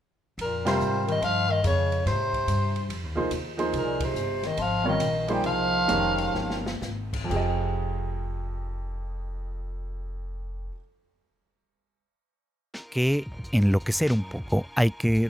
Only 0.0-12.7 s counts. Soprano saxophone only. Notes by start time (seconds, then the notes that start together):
0.41 A#4
0.68 C5
1.12 D#5
1.24 F5
1.52 D#5
1.67 C#5
2.07 C5
3.78 A#4
4.04 C5
4.46 D#5
4.62 F5
4.89 D#5
5.33 G5
5.46 F5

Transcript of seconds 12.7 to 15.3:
que enloquecer un poco, hay que